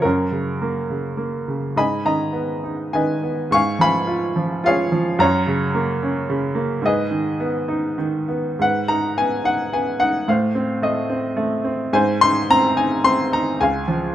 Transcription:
0.02 F#2 C#4 A#4
0.32 C#3
0.62 A#3
0.90 C#3
1.17 A#3
1.48 C#3
1.76 G#2 D#5 G#5 B5
2.05 D#3 D#5 A#5
2.33 B3
2.64 D#4
2.93 D#3 B4 D#5 G#5
3.23 B3
3.51 G#2 F5 G#5 C#6
3.79 F3 F5 G#5 B5
4.07 F4
4.36 F3
4.64 F4 G#4 C#5 F5
4.92 F3
5.19 F#2 C#5 A#5
5.47 C#3
5.75 A#3
6.03 C#4
6.30 C#3
6.55 A#3
6.82 G#2 D#5
6.86 G#4 B4
7.11 D#3
7.40 B3
7.68 D#4
7.98 D#3
8.28 B3
8.59 G#2 B4 F#5
8.88 D#4 A#5
9.18 B3 G#5
9.44 D#4 F#5
9.72 B3 G#5
10.00 D#4 F#5
10.28 A2 C5 F5
10.55 C4
10.82 A3 D#5
11.10 C4
11.37 A3
11.64 C4
11.93 G#2 C5 G#5
12.21 D#4 C6
12.50 C4 A#5
12.76 D#4 G#5
13.04 C4 C6
13.32 D#4 A#5
13.61 C#2 F5 G#5
13.88 F3

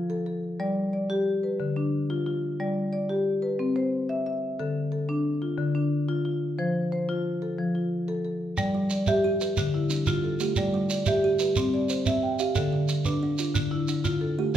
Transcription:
Already playing: F4
0.10 A4
0.26 A4
0.60 G3 D5
0.93 D5
1.10 G4
1.43 B4
1.60 D3
1.76 D4
2.10 F4
2.26 F4
2.60 G3 D5
2.93 D5
3.09 G4
3.42 B4
3.59 C4
3.76 C5
4.09 E5
4.26 E5
4.60 D3 A4
4.92 A4
5.09 D4
5.42 F4
5.58 D3
5.75 D4
6.09 F4
6.25 F4
6.59 F3 C5
6.92 C5
7.09 F4
7.42 A4
7.58 F3
7.75 F4
8.08 A4
8.25 A4
8.57 G3 D5, shekere
8.74 G3
8.90 D5, shekere
9.07 G4 E5, shekere
9.24 G4
9.41 G4 B4, shekere
9.57 D3 G3, shekere
9.74 E4
9.90 D4, shekere
10.07 D3 F4, shekere
10.24 A4
10.40 A3 G4, shekere
10.56 G3 D5, shekere
10.74 G3
10.90 D5, shekere
11.06 G4 E5, shekere
11.24 G4
11.39 G4 B4, shekere
11.56 G3 C4, shekere
11.74 D5
11.89 C5, shekere
12.06 C4 E5, shekere
12.23 G5
12.39 G4 F5, shekere
12.55 D3 A4 G5, shekere
12.73 D3
12.88 shekere
13.05 D4 B4, shekere
13.23 D4
13.38 D4 F4, shekere
13.55 D3, shekere
13.71 E4
13.88 D4, shekere
14.04 D3 F4, shekere
14.21 A4
14.39 A3 G4

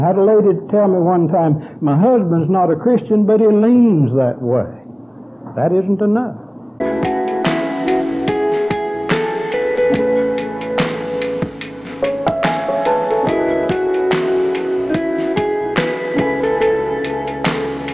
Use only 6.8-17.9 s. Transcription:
Already playing: C#2 C#3 A3 E4 F#4 B4
7.03 F#4, kick, closed hi-hat
7.28 closed hi-hat
7.45 E4, snare, clap, closed hi-hat
7.88 F#4, closed hi-hat
8.10 B1
8.28 G#4, kick, closed hi-hat
8.52 snare
8.70 G#4, kick, closed hi-hat
8.93 B1
9.10 A4, snare, clap, closed hi-hat
9.52 B4, closed hi-hat
9.76 E1 B4, closed hi-hat
9.89 C#3 A3
9.94 A1 C#4 G#4, kick, closed hi-hat
9.99 B4
10.36 A1, closed hi-hat
10.61 closed hi-hat
10.79 snare, clap, closed hi-hat
11.22 closed hi-hat
11.42 G#1, kick
11.61 closed hi-hat
11.85 snare
12.02 C#5, closed hi-hat
12.26 G#1 E5, kick
12.44 E5 G#5, snare, clap, closed hi-hat
12.68 C#5
12.85 B4 A5, closed hi-hat
13.10 A4, closed hi-hat
13.23 C#3 C#4 D#5
13.27 C#2 E4 F#4 G#4, kick, closed hi-hat
13.32 A#4
13.39 B4
13.69 F#4, kick, closed hi-hat
13.94 closed hi-hat
14.12 snare, clap, closed hi-hat
14.55 closed hi-hat
14.77 B1
14.90 D#4
14.94 E4, kick, closed hi-hat
15.18 snare
15.36 G#4, kick, closed hi-hat
15.60 B1
15.77 B4, snare, clap, closed hi-hat
16.14 C#3 C#4
16.18 C#2 E4 B4 G#5, kick, closed hi-hat
16.23 A4
16.43 A4, closed hi-hat
16.61 A4, closed hi-hat
17.03 C#2, closed hi-hat
17.28 closed hi-hat
17.45 snare, clap, closed hi-hat
17.88 closed hi-hat

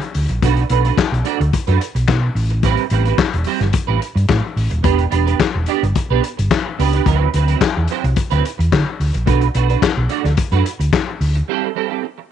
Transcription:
0.01 muted clean electric guitar stroke, closed hi-hat
0.14 D2, open hi-hat
0.29 A#1, muted clean electric guitar stroke, closed hi-hat
0.42 B1 A3 D4 F#4 B4, kick, closed hi-hat
0.57 closed hi-hat
0.70 B1 A3 D4 F#4 B4, closed hi-hat
0.85 A3 D4 F#4 B4, closed hi-hat
0.97 muted clean electric guitar stroke, kick, snare, clap
1.11 B1, muted clean electric guitar stroke, closed hi-hat
1.25 A3 D4 F#4 D5, closed hi-hat
1.40 D2, muted clean electric guitar stroke, closed hi-hat
1.52 muted clean electric guitar stroke, kick, closed hi-hat
1.67 F#2 A3 D4 F#4 B4, closed hi-hat
1.81 muted clean electric guitar stroke, closed hi-hat
1.95 B1, muted clean electric guitar stroke, closed hi-hat
2.07 B2, muted clean electric guitar stroke, kick, snare, clap
2.23 muted clean electric guitar stroke
2.35 A1, open hi-hat
2.50 muted clean electric guitar stroke, closed hi-hat
2.63 G3 C4 E4 B4, kick, closed hi-hat
2.77 closed hi-hat
2.90 A1 G3 C4 E4 B4, closed hi-hat
3.05 G3 C4 E4 B4, closed hi-hat
3.18 kick, snare, clap
3.34 E1, muted clean electric guitar stroke, closed hi-hat
3.44 G3 C4 E4 C5, open hi-hat
3.60 G1, muted clean electric guitar stroke, snare, closed hi-hat
3.72 muted clean electric guitar stroke, kick, closed hi-hat
3.87 A1 G3 C4 E4 B4
4.00 muted clean electric guitar stroke, closed hi-hat
4.15 G2, muted clean electric guitar stroke, closed hi-hat
4.28 A2, muted clean electric guitar stroke, kick, snare, clap
4.42 muted clean electric guitar stroke
4.56 A1, open hi-hat
4.70 D#1, muted clean electric guitar stroke, closed hi-hat
4.83 E1 B3 D4 G4 B4, kick, closed hi-hat
4.99 closed hi-hat
5.10 E1 B3 D4 G4 B4, closed hi-hat
5.26 B3 D4 G4 B4, closed hi-hat
5.39 muted clean electric guitar stroke, kick, snare, clap
5.54 E1, muted clean electric guitar stroke
5.66 B3 D4 G4 D5, closed hi-hat
5.83 G1, muted clean electric guitar stroke, closed hi-hat
5.95 muted clean electric guitar stroke, kick, closed hi-hat
6.10 B1 B3 D4 G4 B4
6.23 muted clean electric guitar stroke, closed hi-hat
6.37 G1, muted clean electric guitar stroke, closed hi-hat
6.50 muted clean electric guitar stroke, kick, snare, clap
6.66 muted clean electric guitar stroke
6.79 C#2 B3 D4 G4 B4, open hi-hat
6.93 B3 D4 G4 B4, closed hi-hat
7.06 D2 F#3 C4 E4 B4, kick, closed hi-hat
7.34 D2 F#3 C4 E4 B4, closed hi-hat
7.48 F#3 C4 E4 B4, closed hi-hat
7.61 muted clean electric guitar stroke, kick, snare, clap
7.77 E2, muted clean electric guitar stroke
7.88 F#3 C4 E4 C5, closed hi-hat
8.04 C2, muted clean electric guitar stroke, closed hi-hat
8.16 muted clean electric guitar stroke, kick, closed hi-hat
8.30 D2 F#3 C4 E4 B4, closed hi-hat
8.44 muted clean electric guitar stroke, closed hi-hat
8.58 E2, muted clean electric guitar stroke, closed hi-hat
8.72 D3, muted clean electric guitar stroke, kick, snare, clap
8.86 muted clean electric guitar stroke
9.00 D2, open hi-hat
9.13 A#1, muted clean electric guitar stroke, closed hi-hat
9.26 B1 A3 D4 F#4 B4, kick, closed hi-hat
9.41 closed hi-hat
9.54 B1 A3 D4 F#4 B4, closed hi-hat
9.69 A3 D4 F#4 B4, closed hi-hat
9.82 muted clean electric guitar stroke, kick, snare, clap
9.97 B1, muted clean electric guitar stroke
10.09 A3 D4 F#4 D5, closed hi-hat
10.24 D2, muted clean electric guitar stroke, snare, closed hi-hat
10.37 muted clean electric guitar stroke, kick, closed hi-hat
10.52 F#2 A3 D4 F#4 B4, closed hi-hat
10.65 muted clean electric guitar stroke, closed hi-hat
10.79 D2, muted clean electric guitar stroke, closed hi-hat
10.93 muted clean electric guitar stroke, kick, snare, clap
11.08 muted clean electric guitar stroke
11.21 D2, open hi-hat
11.35 muted clean electric guitar stroke, closed hi-hat
11.48 G3 C4 E4 A4
11.75 G3 C4 E4 A4
11.90 G3 C4 E4 A4
12.03 muted clean electric guitar stroke
12.18 muted clean electric guitar stroke

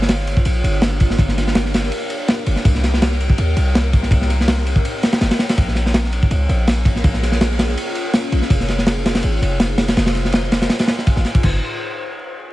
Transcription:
Already playing: G1 D4 F4 G4 A#4
0.02 snare
0.09 snare, ride
0.19 snare
0.27 ride
0.37 kick
0.45 A#1, ride
0.64 G1, ride
0.82 snare, ride
1.00 kick, ride
1.10 snare
1.19 G1, kick, ride
1.28 snare
1.37 snare, ride
1.47 snare
1.55 snare, ride
1.65 snare
1.74 snare, ride
1.83 snare
1.92 ride
2.10 ride
2.28 snare, ride
2.46 G1, ride
2.56 snare
2.65 C2 C4 D#4, kick, ride
2.75 snare
2.83 snare, ride
2.94 snare
3.02 snare, ride
3.11 snare
3.20 ride
3.30 kick
3.38 D#2, ride
3.56 C2, ride
3.75 snare, ride
3.93 kick, ride
4.03 snare
4.11 C2, kick, ride
4.21 snare
4.29 snare, ride
4.41 snare
4.48 snare, ride
4.57 snare
4.67 ride
4.76 kick
4.85 ride
5.03 snare, ride
5.12 snare, ride
5.21 G1, snare, ride
5.31 snare, ride
5.39 snare, ride
5.49 snare, ride
5.58 A#1 C#4 F4 G#4 A#4, kick, ride
5.68 snare
5.75 snare, ride
5.86 snare
5.94 snare, ride
6.04 snare
6.13 ride
6.23 kick
6.31 C#2, ride
6.49 A#1, ride
6.67 snare, ride
6.85 kick, ride
6.96 snare
7.04 A#1, kick, ride
7.14 snare
7.23 snare, ride
7.32 snare
7.41 snare, ride
7.51 snare
7.59 snare, ride
7.68 snare
7.77 ride
7.95 ride
8.14 snare, ride
8.32 A#1, ride
8.42 snare
8.50 F1 D#4 C5, kick, ride
8.60 snare
8.68 snare, ride
8.78 snare
8.87 snare, ride
8.97 snare
9.05 snare, ride
9.15 snare, ride
9.23 G#1, ride
9.42 F1, ride
9.60 snare, ride
9.78 snare, ride
9.88 snare, ride
9.97 F1, snare, ride
10.06 snare, ride
10.15 snare, ride
10.25 snare
10.32 snare, ride
10.43 snare
10.52 snare, ride
10.62 snare, ride
10.70 snare, ride
10.79 snare, ride
10.87 snare, ride
10.98 snare
11.07 kick, ride
11.16 G#1, snare
11.24 snare, ride
11.35 kick, ride
11.43 G1, kick, crash

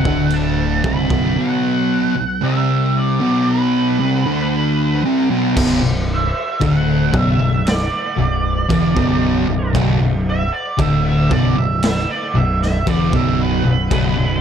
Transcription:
Already playing: F#5
0.04 D1 D2 D3, kick
0.30 A5, crash
0.84 C1 C2 C3 B5, kick
1.10 B0 B1 B2, kick
1.37 B1 B2 F#5
2.16 B1
2.43 C2 C3 E5
2.98 D5
3.20 B1 B2
3.50 B4
4.00 C2 C3
4.26 D2 D3
5.04 C2 C3
5.30 B1 B2
5.56 B0 B1 B2, kick, crash
5.82 B0 B1
6.14 E5
6.60 D1 D2 D3, kick, crash
6.66 F#5
7.12 B0 B1 B2 E5, kick
7.39 B0 B1
7.67 D5, snare, crash
8.17 B0 B1
8.69 E1 E2 E3, kick, crash
8.95 B0 B1 B2, kick
9.47 B0 B1
9.73 B0 B1 B2, kick, crash
9.99 B0 B1
10.30 E5
10.53 D5
10.77 D1 D2 D3 E5, kick, crash
11.06 E5
11.30 B0 B1 B2 D5, kick
11.56 B0 B1 E5
11.83 E5, snare, crash
12.11 D5
12.35 B0 B1 E5
12.62 E5, snare
12.87 E1 E2 E3 D5, kick, crash
13.12 B0 B1 B2 E5, kick
13.41 B4
13.64 B0 B1
13.91 B0 B1 B2, kick, crash
14.16 B0 B1

